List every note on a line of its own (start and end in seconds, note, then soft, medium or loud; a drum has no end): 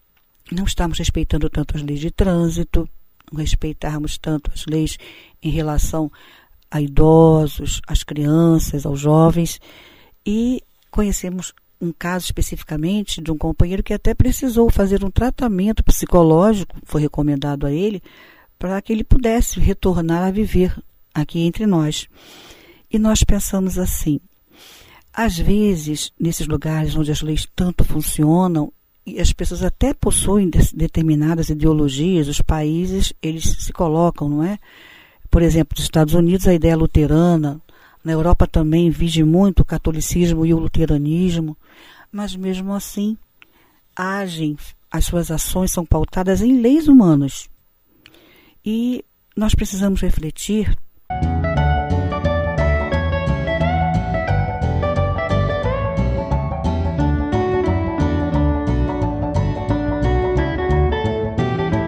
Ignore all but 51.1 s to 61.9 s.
51.10 51.21 B2 medium
51.10 51.39 F#5 medium
51.22 51.42 E2 loud
51.22 51.56 C#3 medium
51.43 51.57 E5 medium
51.43 muted fretless electric bass stroke medium
51.56 51.75 D2 medium
51.56 51.89 D3 medium
51.56 51.69 D5 loud
51.56 51.69 F#5 medium
51.56 51.89 F#5 loud
51.56 51.69 A5 loud
51.76 51.85 D5 medium
51.76 51.86 F#5 medium
51.76 51.86 A5 medium
51.76 muted fretless electric bass stroke medium
51.90 52.10 F#2 loud
51.90 52.10 D3 medium
51.90 52.10 A3 medium
51.90 52.11 D4 medium
51.90 52.09 F#4 medium
51.90 52.03 D5 medium
51.90 52.04 F#5 medium
51.90 52.04 A5 medium
52.10 52.25 D4 medium
52.10 52.24 F#4 medium
52.10 52.17 D5 medium
52.10 52.20 D5 medium
52.10 52.20 F#5 medium
52.10 52.20 A5 medium
52.10 muted fretless electric bass stroke medium
52.24 52.43 E2 medium
52.24 52.90 A2 medium
52.24 52.58 D5 medium
52.24 52.37 D5 medium
52.24 52.37 F#5 medium
52.24 52.38 A5 loud
52.44 52.54 D5 medium
52.44 52.54 F#5 medium
52.44 52.54 A5 medium
52.44 muted fretless electric bass stroke medium
52.58 52.77 D2 loud
52.58 52.78 D3 loud
52.58 52.78 A3 medium
52.58 52.78 D4 medium
52.58 52.79 F#4 loud
52.58 52.71 D5 medium
52.58 52.91 E5 medium
52.58 52.72 F#5 medium
52.58 52.72 B5 medium
52.80 52.93 D4 soft
52.80 52.92 F#4 medium
52.80 52.88 D5 medium
52.80 52.88 F#5 medium
52.80 52.88 B5 medium
52.92 53.12 E2 medium
52.92 53.58 A2 medium
52.92 53.11 C#5 medium
52.92 53.05 C#5 loud
52.92 53.05 E5 medium
52.92 53.05 A5 loud
53.12 53.47 C#5 medium
53.12 53.22 C#5 medium
53.12 53.22 E5 medium
53.12 53.22 A5 medium
53.12 muted fretless electric bass stroke medium
53.26 53.46 C#2 medium
53.26 53.46 E3 medium
53.26 53.46 G3 medium
53.26 53.47 C#4 medium
53.26 53.46 E4 loud
53.26 53.39 C#5 medium
53.26 53.39 E5 medium
53.26 53.39 A5 medium
53.47 53.61 C#4 soft
53.47 53.60 E4 medium
53.47 53.55 C#5 medium
53.47 53.60 E5 medium
53.47 53.56 E5 medium
53.47 53.56 A5 medium
53.47 muted fretless electric bass stroke medium
53.60 53.80 E2 medium
53.60 54.26 E2 medium
53.60 53.72 C#5 medium
53.60 53.73 E5 medium
53.60 54.14 F#5 loud
53.60 53.73 A5 loud
53.81 53.89 C#5 medium
53.81 53.89 E5 medium
53.81 53.89 A5 medium
53.81 muted fretless electric bass stroke medium
53.94 54.14 A1 loud
53.94 54.13 E3 loud
53.94 54.14 G3 loud
53.94 54.14 C#4 loud
53.94 54.13 E4 loud
53.94 54.06 C#5 medium
53.94 54.07 E5 medium
53.94 54.07 A5 medium
54.14 54.28 C#4 medium
54.14 54.27 E4 medium
54.14 54.23 C#5 medium
54.14 54.28 E5 medium
54.14 54.23 E5 medium
54.14 54.23 F#5 medium
54.14 muted fretless electric bass stroke medium
54.28 54.47 G1 medium
54.28 54.93 G2 medium
54.28 54.40 B4 loud
54.28 54.40 D5 medium
54.28 54.62 F#5 loud
54.28 54.40 G5 loud
54.48 54.56 B4 medium
54.48 54.56 D5 medium
54.48 54.57 A5 medium
54.48 muted fretless electric bass stroke medium
54.61 54.81 E1 medium
54.61 54.81 D3 medium
54.61 54.81 G3 medium
54.61 54.82 B3 loud
54.61 54.82 G4 medium
54.61 54.74 B4 medium
54.61 54.74 D5 medium
54.61 54.74 G5 medium
54.82 54.96 B3 medium
54.82 54.96 G4 medium
54.82 54.90 B4 medium
54.82 54.95 D5 medium
54.82 54.91 D5 medium
54.82 54.91 G5 medium
54.82 muted fretless electric bass stroke medium
54.96 55.15 F#1 loud
54.96 55.28 D3 medium
54.96 55.08 B4 medium
54.96 55.18 D5 medium
54.96 55.08 D5 medium
54.96 55.08 G5 loud
55.15 55.24 B4 medium
55.15 55.24 D5 medium
55.15 55.30 E5 medium
55.15 55.24 G5 loud
55.15 muted fretless electric bass stroke medium
55.29 55.50 G1 loud
55.29 55.49 D3 medium
55.29 55.49 G3 medium
55.29 55.49 B3 loud
55.29 55.49 G4 loud
55.29 55.41 B4 medium
55.29 55.41 D5 medium
55.29 55.48 D5 medium
55.29 55.42 G5 medium
55.49 55.64 B3 soft
55.49 55.63 G4 medium
55.49 55.58 B4 medium
55.49 55.64 D5 medium
55.49 55.58 D5 medium
55.49 55.58 F#5 medium
55.49 muted fretless electric bass stroke medium
55.63 55.83 A1 medium
55.63 56.28 A2 medium
55.63 55.75 C#5 medium
55.63 56.62 C#5 medium
55.63 55.75 E5 medium
55.63 55.76 A5 loud
55.84 55.92 C#5 medium
55.84 55.92 E5 medium
55.84 55.92 A5 medium
55.84 muted fretless electric bass stroke medium
55.97 56.17 B1 medium
55.97 56.16 E3 medium
55.97 56.17 G3 medium
55.97 56.17 C#4 medium
55.97 56.16 E4 medium
55.97 56.09 C#5 medium
55.97 56.09 E5 medium
55.97 56.10 A5 medium
56.17 56.31 C#4 soft
56.17 56.30 E4 medium
56.17 56.25 C#5 medium
56.17 56.25 E5 medium
56.17 56.26 A5 loud
56.17 muted fretless electric bass stroke medium
56.30 56.50 C#2 medium
56.30 56.96 E2 medium
56.30 56.43 C#5 loud
56.30 56.43 E5 loud
56.30 56.50 G5 medium
56.30 56.43 A5 loud
56.51 56.59 C#5 medium
56.51 56.59 E5 medium
56.51 56.64 F#5 medium
56.51 56.60 G5 loud
56.51 muted fretless electric bass stroke medium
56.64 56.84 E2 loud
56.64 56.84 E3 medium
56.64 56.84 G3 loud
56.64 56.84 C#4 medium
56.64 56.84 E4 loud
56.64 56.77 C#5 medium
56.64 56.77 E5 medium
56.64 56.84 G5 medium
56.64 56.77 A5 loud
56.85 56.99 C#4 soft
56.85 56.98 E4 medium
56.85 56.93 C#5 medium
56.85 56.93 E5 medium
56.85 56.93 A5 loud
56.85 muted fretless electric bass stroke medium
56.98 57.18 D2 medium
56.98 57.31 D3 medium
56.98 57.34 D4 medium
56.98 57.11 D5 loud
56.98 57.11 F#5 medium
56.98 57.11 A5 loud
57.18 57.28 D5 medium
57.18 57.28 F#5 medium
57.18 57.28 A5 medium
57.18 muted fretless electric bass stroke medium
57.32 57.52 A2 medium
57.32 57.52 D3 medium
57.32 57.52 A3 medium
57.32 57.52 D4 medium
57.32 57.63 F#4 loud
57.32 57.50 F#4 medium
57.32 57.45 D5 medium
57.32 57.45 F#5 medium
57.32 57.45 B5 medium
57.52 57.66 D4 soft
57.52 57.65 F#4 medium
57.52 57.61 D5 medium
57.52 57.62 F#5 medium
57.52 57.61 A5 medium
57.52 muted fretless electric bass stroke medium
57.64 57.86 F#2 medium
57.64 58.31 A2 medium
57.64 58.00 E4 medium
57.64 57.79 D5 medium
57.64 57.79 F#5 medium
57.68 57.79 B5 medium
57.86 57.95 D5 medium
57.86 57.95 F#5 medium
57.86 57.95 A5 medium
57.86 muted fretless electric bass stroke medium
57.98 58.19 E2 loud
57.98 58.19 D3 medium
57.98 58.19 A3 loud
57.98 58.30 D4 medium
57.98 58.20 D4 medium
57.98 58.19 F#4 loud
57.98 58.13 D5 medium
57.98 58.13 F#5 medium
57.98 58.13 B5 medium
58.20 58.34 D4 soft
58.20 58.33 F#4 medium
58.20 58.29 D5 medium
58.20 58.29 F#5 medium
58.20 58.29 A5 medium
58.20 muted fretless electric bass stroke medium
58.32 58.53 D2 medium
58.32 58.65 D3 medium
58.32 59.31 D4 medium
58.32 58.46 D5 medium
58.32 58.46 F#5 medium
58.32 58.47 B5 loud
58.54 58.63 D5 medium
58.54 58.63 F#5 medium
58.54 58.63 A5 medium
58.54 muted fretless electric bass stroke medium
58.67 58.87 B1 medium
58.67 58.87 D3 medium
58.67 58.87 A3 medium
58.67 58.87 D4 medium
58.67 58.86 F#4 medium
58.67 58.80 D5 medium
58.67 58.80 F#5 medium
58.67 58.80 B5 medium
58.88 59.02 D4 soft
58.88 59.01 F#4 medium
58.88 58.96 D5 medium
58.88 58.96 F#5 medium
58.88 58.96 B5 medium
58.88 muted fretless electric bass stroke medium
59.01 59.21 A1 medium
59.01 59.67 A2 medium
59.01 59.14 D5 loud
59.01 59.14 F#5 medium
59.01 59.14 A5 loud
59.22 59.30 D5 medium
59.22 59.30 F#5 medium
59.22 59.30 A5 loud
59.22 muted fretless electric bass stroke medium
59.34 59.54 G1 loud
59.34 59.54 D3 medium
59.34 59.55 A3 medium
59.34 59.55 D4 loud
59.34 59.54 F#4 loud
59.34 59.47 D5 medium
59.34 59.48 F#5 medium
59.34 59.48 B5 medium
59.55 59.69 D4 soft
59.55 59.69 F#4 medium
59.55 59.64 D5 medium
59.55 59.64 F#5 medium
59.55 59.64 A5 loud
59.55 muted fretless electric bass stroke medium
59.68 59.87 A1 medium
59.68 60.01 D3 medium
59.68 60.05 D4 medium
59.68 59.82 D5 loud
59.68 59.82 F#5 medium
59.68 59.82 B5 loud
59.88 59.98 D5 medium
59.88 59.98 F#5 medium
59.88 59.99 B5 medium
59.88 muted fretless electric bass stroke medium
60.02 60.22 B1 medium
60.02 60.22 D3 medium
60.02 60.23 A3 medium
60.02 60.23 D4 medium
60.02 60.21 F#4 loud
60.02 60.38 F#4 medium
60.02 60.16 D5 medium
60.02 60.16 F#5 medium
60.06 60.17 B5 medium
60.22 60.37 D4 soft
60.22 60.36 F#4 medium
60.22 60.32 D5 medium
60.22 60.32 F#5 medium
60.22 60.32 B5 medium
60.22 muted fretless electric bass stroke medium
60.35 60.55 C#2 loud
60.35 60.70 C#3 medium
60.35 60.58 E4 medium
60.35 60.49 D5 medium
60.35 60.49 F#5 medium
60.35 60.49 A5 loud
60.55 60.92 F#4 medium
60.55 60.66 D5 medium
60.55 60.66 F#5 medium
60.55 60.66 A5 medium
60.55 muted fretless electric bass stroke medium
60.69 60.89 D2 loud
60.69 61.03 B2 medium
60.69 60.83 D5 medium
60.69 60.83 F#5 medium
60.69 60.83 B5 medium
60.89 61.23 A4 loud
60.89 60.99 D5 medium
60.89 61.00 F#5 medium
60.89 61.00 B5 medium
60.89 muted fretless electric bass stroke medium
61.04 61.24 A2 loud
61.04 61.70 A2 medium
61.04 61.17 C#5 loud
61.04 61.17 E5 medium
61.04 61.17 A5 loud
61.25 61.33 C#5 medium
61.25 61.33 E5 medium
61.25 61.33 A5 medium
61.25 muted fretless electric bass stroke medium
61.38 61.58 B2 medium
61.38 61.71 E3 medium
61.38 61.71 G3 medium
61.38 61.72 C#4 medium
61.38 61.72 E4 medium
61.38 61.57 G4 loud
61.38 61.50 C#5 medium
61.38 61.51 E5 medium
61.38 61.51 F#5 medium
61.58 61.72 G4 medium
61.58 61.67 C#5 medium
61.58 61.67 E5 medium
61.58 61.67 A5 medium
61.58 muted fretless electric bass stroke medium
61.72 61.88 E2 medium
61.72 61.88 A2 medium
61.72 61.88 E4 medium
61.72 61.84 C#5 medium
61.72 61.85 E5 medium
61.72 61.85 A5 loud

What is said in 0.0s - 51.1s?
não estamos respeitando tanto as leis de trânsito, não respeitarmos tanto as leis em relação a idosos, às crianças, aos jovens. E conhecemos um caso especificamente de um companheiro que até precisou fazer um tratamento psicológico, foi recomendado a ele, para que ele pudesse retornar a viver aqui entre nós. E nós pensamos assim: às vezes, nesses lugares onde as leis tanto funcionam, e as pessoas até possuem determinadas ideologias, os países, eles se colocam, não é? Por exemplo, nos Estados Unidos, a ideia luterana, na Europa também vige muito o catolicismo e o luteranismo, mas mesmo assim agem, as suas ações são pautadas em leis humanas. E nós precisamos refletir